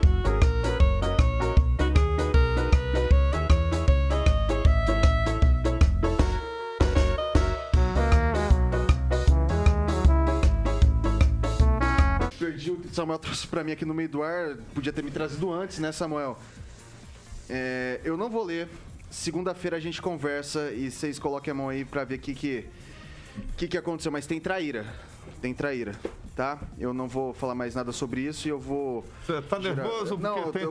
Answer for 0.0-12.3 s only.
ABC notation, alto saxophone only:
X:1
M:4/4
L:1/8
Q:"Swing" 1/4=156
K:B
V:1 name="Alto saxophone"
F G A B c d c2 | z F G2 A2 B2 | c e c2 c d2 c | e4- e z2 =A |
A3 B c d e2 | z8 | z8 | z8 |]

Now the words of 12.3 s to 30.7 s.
Perdi o que o Samuel trouxe pra mim aqui no meio do ar. Podia ter me trazido antes, né, Samuel? É, eu não vou ler. Segunda-feira a gente conversa e vocês coloquem a mão aí pra ver o que que, que que aconteceu. Mas tem traíra. Tem traíra, tá? Eu não vou falar mais nada sobre isso e eu vou... Você tá Girar- nervoso porque Não, tem eu-